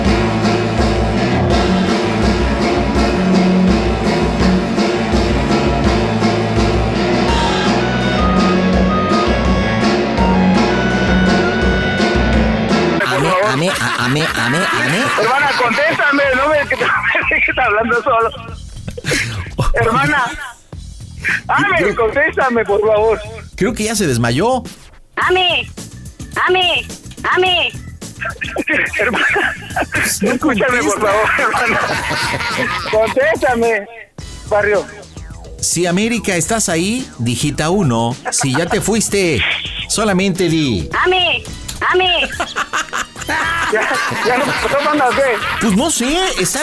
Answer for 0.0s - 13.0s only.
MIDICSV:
0, 0, Header, 1, 5, 480
1, 0, Start_track
1, 0, Tempo, 361011
1, 69, Time_signature, 4, 2, 24, 8
1, 17285, End_track
2, 0, Start_track
2, 0, Title_t, "Harmonica"
2, 0, Program_c, 0, 22
2, 9674, Note_on_c, 0, 82, 101
2, 9921, Note_on_c, 0, 80, 94
2, 9941, Note_off_c, 0, 82, 0
2, 10384, Note_on_c, 0, 78, 100
2, 10404, Note_off_c, 0, 80, 0
2, 10634, Note_off_c, 0, 78, 0
2, 10652, Note_on_c, 0, 78, 104
2, 10866, Note_on_c, 0, 75, 100
2, 10886, Note_off_c, 0, 78, 0
2, 11336, Note_off_c, 0, 75, 0
2, 11344, Note_on_c, 0, 73, 84
2, 11576, Note_off_c, 0, 73, 0
2, 11590, Note_on_c, 0, 73, 90
2, 11823, Note_on_c, 0, 75, 96
2, 11843, Note_off_c, 0, 73, 0
2, 12286, Note_off_c, 0, 75, 0
2, 12294, Note_on_c, 0, 73, 96
2, 12530, Note_off_c, 0, 73, 0
2, 12559, Note_on_c, 0, 73, 97
2, 13229, Note_off_c, 0, 73, 0
2, 13527, Note_on_c, 0, 82, 102
2, 13751, Note_on_c, 0, 80, 89
2, 13771, Note_off_c, 0, 82, 0
2, 14232, Note_on_c, 0, 78, 102
2, 14252, Note_off_c, 0, 80, 0
2, 14715, Note_off_c, 0, 78, 0
2, 14727, Note_on_c, 0, 78, 104
2, 15168, Note_off_c, 0, 78, 0
2, 15195, Note_on_c, 0, 78, 95
2, 16817, Note_off_c, 0, 78, 0
2, 17285, End_track
3, 0, Start_track
3, 0, Title_t, "Overdriven electric guitar"
3, 0, Program_c, 1, 29
3, 77, Note_on_c, 1, 45, 109
3, 1506, Note_off_c, 1, 45, 0
3, 1511, Note_on_c, 1, 47, 109
3, 1988, Note_off_c, 1, 47, 0
3, 1989, Note_on_c, 1, 42, 100
3, 2210, Note_off_c, 1, 42, 0
3, 2226, Note_on_c, 1, 42, 75
3, 2425, Note_off_c, 1, 42, 0
3, 2705, Note_on_c, 1, 45, 98
3, 2946, Note_off_c, 1, 45, 0
3, 2969, Note_on_c, 1, 42, 66
3, 3157, Note_off_c, 1, 42, 0
3, 3200, Note_on_c, 1, 49, 95
3, 4156, Note_off_c, 1, 49, 0
3, 4171, Note_on_c, 1, 42, 93
3, 4882, Note_off_c, 1, 42, 0
3, 4892, Note_on_c, 1, 45, 102
3, 5356, Note_on_c, 1, 40, 102
3, 5362, Note_off_c, 1, 45, 0
3, 5828, Note_off_c, 1, 40, 0
3, 5833, Note_on_c, 1, 42, 115
3, 6063, Note_off_c, 1, 42, 0
3, 6079, Note_on_c, 1, 42, 75
3, 6275, Note_off_c, 1, 42, 0
3, 6554, Note_on_c, 1, 45, 92
3, 6793, Note_off_c, 1, 45, 0
3, 6810, Note_on_c, 1, 42, 65
3, 7000, Note_off_c, 1, 42, 0
3, 7023, Note_on_c, 1, 49, 108
3, 7748, Note_off_c, 1, 49, 0
3, 7763, Note_on_c, 1, 45, 99
3, 9194, Note_off_c, 1, 45, 0
3, 9200, Note_on_c, 1, 47, 101
3, 9674, Note_on_c, 1, 42, 104
3, 9675, Note_off_c, 1, 47, 0
3, 10152, Note_off_c, 1, 42, 0
3, 10165, Note_on_c, 1, 47, 104
3, 10877, Note_off_c, 1, 47, 0
3, 10883, Note_on_c, 1, 42, 99
3, 11818, Note_off_c, 1, 42, 0
3, 11834, Note_on_c, 1, 42, 77
3, 12030, Note_off_c, 1, 42, 0
3, 12322, Note_on_c, 1, 47, 97
3, 12555, Note_off_c, 1, 47, 0
3, 12562, Note_on_c, 1, 42, 64
3, 12754, Note_off_c, 1, 42, 0
3, 12778, Note_on_c, 1, 45, 101
3, 13020, Note_off_c, 1, 45, 0
3, 13025, Note_on_c, 1, 49, 105
3, 13505, Note_off_c, 1, 49, 0
3, 13512, Note_on_c, 1, 42, 117
3, 13988, Note_off_c, 1, 42, 0
3, 13988, Note_on_c, 1, 47, 107
3, 14705, Note_off_c, 1, 47, 0
3, 14732, Note_on_c, 1, 42, 107
3, 15670, Note_off_c, 1, 42, 0
3, 15686, Note_on_c, 1, 42, 70
3, 15872, Note_off_c, 1, 42, 0
3, 16151, Note_on_c, 1, 47, 99
3, 16382, Note_off_c, 1, 47, 0
3, 16387, Note_on_c, 1, 45, 92
3, 16861, Note_off_c, 1, 45, 0
3, 16866, Note_on_c, 1, 52, 109
3, 17285, Note_off_c, 1, 52, 0
3, 17285, End_track
4, 0, Start_track
4, 0, Title_t, "Picked electric bass"
4, 0, Program_c, 2, 34
4, 71, Note_on_c, 2, 33, 94
4, 1463, Note_off_c, 2, 33, 0
4, 1523, Note_on_c, 2, 35, 91
4, 1967, Note_off_c, 2, 35, 0
4, 2007, Note_on_c, 2, 30, 87
4, 2226, Note_off_c, 2, 30, 0
4, 2237, Note_on_c, 2, 30, 72
4, 2461, Note_off_c, 2, 30, 0
4, 2712, Note_on_c, 2, 33, 91
4, 2939, Note_off_c, 2, 33, 0
4, 2958, Note_on_c, 2, 30, 76
4, 3183, Note_off_c, 2, 30, 0
4, 3199, Note_on_c, 2, 37, 89
4, 4110, Note_off_c, 2, 37, 0
4, 4169, Note_on_c, 2, 30, 90
4, 4838, Note_off_c, 2, 30, 0
4, 4887, Note_on_c, 2, 33, 88
4, 5333, Note_off_c, 2, 33, 0
4, 5374, Note_on_c, 2, 28, 93
4, 5817, Note_off_c, 2, 28, 0
4, 5853, Note_on_c, 2, 30, 99
4, 6073, Note_off_c, 2, 30, 0
4, 6090, Note_on_c, 2, 30, 75
4, 6312, Note_off_c, 2, 30, 0
4, 6577, Note_on_c, 2, 33, 91
4, 6796, Note_off_c, 2, 33, 0
4, 6813, Note_on_c, 2, 30, 82
4, 7034, Note_off_c, 2, 30, 0
4, 7051, Note_on_c, 2, 37, 92
4, 7719, Note_off_c, 2, 37, 0
4, 7770, Note_on_c, 2, 33, 96
4, 9154, Note_off_c, 2, 33, 0
4, 9210, Note_on_c, 2, 35, 98
4, 9654, Note_off_c, 2, 35, 0
4, 9688, Note_on_c, 2, 30, 100
4, 10133, Note_off_c, 2, 30, 0
4, 10172, Note_on_c, 2, 35, 95
4, 10838, Note_off_c, 2, 35, 0
4, 10898, Note_on_c, 2, 30, 100
4, 11797, Note_off_c, 2, 30, 0
4, 11836, Note_on_c, 2, 30, 74
4, 12062, Note_off_c, 2, 30, 0
4, 12332, Note_on_c, 2, 35, 93
4, 12551, Note_off_c, 2, 35, 0
4, 12570, Note_on_c, 2, 30, 76
4, 12789, Note_off_c, 2, 30, 0
4, 12797, Note_on_c, 2, 33, 95
4, 13022, Note_off_c, 2, 33, 0
4, 13046, Note_on_c, 2, 37, 99
4, 13489, Note_off_c, 2, 37, 0
4, 13530, Note_on_c, 2, 30, 93
4, 13971, Note_off_c, 2, 30, 0
4, 14006, Note_on_c, 2, 35, 96
4, 14671, Note_off_c, 2, 35, 0
4, 14727, Note_on_c, 2, 30, 98
4, 15627, Note_off_c, 2, 30, 0
4, 15678, Note_on_c, 2, 30, 72
4, 15899, Note_off_c, 2, 30, 0
4, 16160, Note_on_c, 2, 35, 93
4, 16379, Note_off_c, 2, 35, 0
4, 16395, Note_on_c, 2, 33, 91
4, 16839, Note_off_c, 2, 33, 0
4, 16874, Note_on_c, 2, 40, 96
4, 17285, Note_off_c, 2, 40, 0
4, 17285, End_track
5, 0, Start_track
5, 0, Title_t, "Drums"
5, 65, Note_on_c, 9, 36, 116
5, 65, Note_on_c, 9, 46, 56
5, 84, Note_on_c, 9, 38, 115
5, 198, Note_off_c, 9, 36, 0
5, 198, Note_off_c, 9, 46, 0
5, 217, Note_off_c, 9, 38, 0
5, 553, Note_on_c, 9, 46, 59
5, 572, Note_on_c, 9, 38, 119
5, 686, Note_off_c, 9, 46, 0
5, 705, Note_off_c, 9, 38, 0
5, 1033, Note_on_c, 9, 36, 121
5, 1038, Note_on_c, 9, 46, 66
5, 1056, Note_on_c, 9, 38, 114
5, 1166, Note_off_c, 9, 36, 0
5, 1171, Note_off_c, 9, 46, 0
5, 1189, Note_off_c, 9, 38, 0
5, 1274, Note_on_c, 9, 36, 88
5, 1407, Note_off_c, 9, 36, 0
5, 1536, Note_on_c, 9, 38, 58
5, 1669, Note_off_c, 9, 38, 0
5, 1750, Note_on_c, 9, 43, 80
5, 1883, Note_off_c, 9, 43, 0
5, 1996, Note_on_c, 9, 36, 110
5, 1996, Note_on_c, 9, 46, 66
5, 1996, Note_on_c, 9, 49, 96
5, 2014, Note_on_c, 9, 38, 114
5, 2129, Note_off_c, 9, 36, 0
5, 2129, Note_off_c, 9, 46, 0
5, 2129, Note_off_c, 9, 49, 0
5, 2147, Note_off_c, 9, 38, 0
5, 2475, Note_on_c, 9, 46, 62
5, 2493, Note_on_c, 9, 38, 102
5, 2607, Note_off_c, 9, 46, 0
5, 2626, Note_off_c, 9, 38, 0
5, 2946, Note_on_c, 9, 46, 64
5, 2955, Note_on_c, 9, 36, 113
5, 2965, Note_on_c, 9, 38, 107
5, 3079, Note_off_c, 9, 46, 0
5, 3088, Note_off_c, 9, 36, 0
5, 3098, Note_off_c, 9, 38, 0
5, 3196, Note_on_c, 9, 36, 91
5, 3329, Note_off_c, 9, 36, 0
5, 3438, Note_on_c, 9, 46, 49
5, 3457, Note_on_c, 9, 38, 105
5, 3571, Note_off_c, 9, 46, 0
5, 3590, Note_off_c, 9, 38, 0
5, 3679, Note_on_c, 9, 36, 70
5, 3812, Note_off_c, 9, 36, 0
5, 3922, Note_on_c, 9, 36, 106
5, 3922, Note_on_c, 9, 46, 57
5, 3940, Note_on_c, 9, 38, 113
5, 4055, Note_off_c, 9, 36, 0
5, 4055, Note_off_c, 9, 46, 0
5, 4073, Note_off_c, 9, 38, 0
5, 4411, Note_on_c, 9, 46, 55
5, 4430, Note_on_c, 9, 38, 116
5, 4544, Note_off_c, 9, 46, 0
5, 4563, Note_off_c, 9, 38, 0
5, 4887, Note_on_c, 9, 36, 116
5, 4889, Note_on_c, 9, 46, 59
5, 4907, Note_on_c, 9, 38, 120
5, 5020, Note_off_c, 9, 36, 0
5, 5022, Note_off_c, 9, 46, 0
5, 5040, Note_off_c, 9, 38, 0
5, 5126, Note_on_c, 9, 36, 84
5, 5259, Note_off_c, 9, 36, 0
5, 5365, Note_on_c, 9, 46, 61
5, 5383, Note_on_c, 9, 38, 97
5, 5497, Note_off_c, 9, 46, 0
5, 5516, Note_off_c, 9, 38, 0
5, 5607, Note_on_c, 9, 36, 72
5, 5740, Note_off_c, 9, 36, 0
5, 5843, Note_on_c, 9, 46, 63
5, 5849, Note_on_c, 9, 36, 112
5, 5862, Note_on_c, 9, 38, 108
5, 5976, Note_off_c, 9, 46, 0
5, 5982, Note_off_c, 9, 36, 0
5, 5995, Note_off_c, 9, 38, 0
5, 6325, Note_on_c, 9, 46, 64
5, 6343, Note_on_c, 9, 38, 115
5, 6458, Note_off_c, 9, 46, 0
5, 6476, Note_off_c, 9, 38, 0
5, 6809, Note_on_c, 9, 46, 66
5, 6810, Note_on_c, 9, 36, 108
5, 6828, Note_on_c, 9, 38, 118
5, 6942, Note_off_c, 9, 46, 0
5, 6943, Note_off_c, 9, 36, 0
5, 6961, Note_off_c, 9, 38, 0
5, 7053, Note_on_c, 9, 36, 82
5, 7186, Note_off_c, 9, 36, 0
5, 7286, Note_on_c, 9, 46, 56
5, 7305, Note_on_c, 9, 38, 112
5, 7419, Note_off_c, 9, 46, 0
5, 7438, Note_off_c, 9, 38, 0
5, 7529, Note_on_c, 9, 36, 77
5, 7662, Note_off_c, 9, 36, 0
5, 7767, Note_on_c, 9, 36, 113
5, 7768, Note_on_c, 9, 46, 58
5, 7786, Note_on_c, 9, 38, 117
5, 7900, Note_off_c, 9, 36, 0
5, 7901, Note_off_c, 9, 46, 0
5, 7919, Note_off_c, 9, 38, 0
5, 8242, Note_on_c, 9, 46, 52
5, 8261, Note_on_c, 9, 38, 112
5, 8375, Note_off_c, 9, 46, 0
5, 8394, Note_off_c, 9, 38, 0
5, 8720, Note_on_c, 9, 46, 55
5, 8724, Note_on_c, 9, 36, 114
5, 8739, Note_on_c, 9, 38, 109
5, 8853, Note_off_c, 9, 46, 0
5, 8857, Note_off_c, 9, 36, 0
5, 8872, Note_off_c, 9, 38, 0
5, 8962, Note_on_c, 9, 36, 81
5, 9095, Note_off_c, 9, 36, 0
5, 9224, Note_on_c, 9, 38, 64
5, 9357, Note_off_c, 9, 38, 0
5, 9464, Note_on_c, 9, 38, 79
5, 9597, Note_off_c, 9, 38, 0
5, 9679, Note_on_c, 9, 49, 117
5, 9679, Note_on_c, 9, 57, 61
5, 9683, Note_on_c, 9, 36, 101
5, 9812, Note_off_c, 9, 49, 0
5, 9812, Note_off_c, 9, 57, 0
5, 9816, Note_off_c, 9, 36, 0
5, 10164, Note_on_c, 9, 57, 63
5, 10182, Note_on_c, 9, 38, 115
5, 10297, Note_off_c, 9, 57, 0
5, 10315, Note_off_c, 9, 38, 0
5, 10641, Note_on_c, 9, 57, 66
5, 10774, Note_off_c, 9, 57, 0
5, 10887, Note_on_c, 9, 36, 102
5, 11020, Note_off_c, 9, 36, 0
5, 11117, Note_on_c, 9, 57, 56
5, 11136, Note_on_c, 9, 38, 101
5, 11250, Note_off_c, 9, 57, 0
5, 11269, Note_off_c, 9, 38, 0
5, 11605, Note_on_c, 9, 57, 59
5, 11606, Note_on_c, 9, 36, 102
5, 11738, Note_off_c, 9, 57, 0
5, 11739, Note_off_c, 9, 36, 0
5, 12089, Note_on_c, 9, 57, 56
5, 12108, Note_on_c, 9, 38, 114
5, 12222, Note_off_c, 9, 57, 0
5, 12241, Note_off_c, 9, 38, 0
5, 12324, Note_on_c, 9, 36, 100
5, 12457, Note_off_c, 9, 36, 0
5, 12563, Note_on_c, 9, 36, 99
5, 12563, Note_on_c, 9, 57, 60
5, 12696, Note_off_c, 9, 36, 0
5, 12696, Note_off_c, 9, 57, 0
5, 13039, Note_on_c, 9, 57, 59
5, 13057, Note_on_c, 9, 38, 108
5, 13172, Note_off_c, 9, 57, 0
5, 13190, Note_off_c, 9, 38, 0
5, 13529, Note_on_c, 9, 36, 101
5, 13538, Note_on_c, 9, 57, 65
5, 13662, Note_off_c, 9, 36, 0
5, 13671, Note_off_c, 9, 57, 0
5, 14017, Note_on_c, 9, 57, 68
5, 14036, Note_on_c, 9, 38, 112
5, 14150, Note_off_c, 9, 57, 0
5, 14169, Note_off_c, 9, 38, 0
5, 14493, Note_on_c, 9, 57, 69
5, 14626, Note_off_c, 9, 57, 0
5, 14724, Note_on_c, 9, 36, 105
5, 14857, Note_off_c, 9, 36, 0
5, 14967, Note_on_c, 9, 57, 58
5, 14986, Note_on_c, 9, 38, 111
5, 15100, Note_off_c, 9, 57, 0
5, 15119, Note_off_c, 9, 38, 0
5, 15444, Note_on_c, 9, 36, 106
5, 15448, Note_on_c, 9, 57, 57
5, 15577, Note_off_c, 9, 36, 0
5, 15581, Note_off_c, 9, 57, 0
5, 15923, Note_on_c, 9, 57, 60
5, 15941, Note_on_c, 9, 38, 119
5, 16056, Note_off_c, 9, 57, 0
5, 16074, Note_off_c, 9, 38, 0
5, 16154, Note_on_c, 9, 36, 112
5, 16287, Note_off_c, 9, 36, 0
5, 16393, Note_on_c, 9, 36, 111
5, 16394, Note_on_c, 9, 57, 62
5, 16526, Note_off_c, 9, 36, 0
5, 16527, Note_off_c, 9, 57, 0
5, 16869, Note_on_c, 9, 57, 61
5, 16887, Note_on_c, 9, 38, 113
5, 17002, Note_off_c, 9, 57, 0
5, 17020, Note_off_c, 9, 38, 0
5, 17285, End_track
0, 0, End_of_file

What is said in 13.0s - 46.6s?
por Ame, favor. ame, a- ame, ame, ame. Hermana, contéstame, no me dejes hablando solo. Hermana. Ame, contéstame, por favor. Creo que ya se desmayó. ¡Ame! ¡Ame! ¡Ame! Hermana, escúchame, por favor, hermana. Contéstame, barrio. Si América estás ahí, digita uno. Si ya te fuiste, solamente di. ¡Ame! ¡Ame! Ya, ya no. Pues no sé, está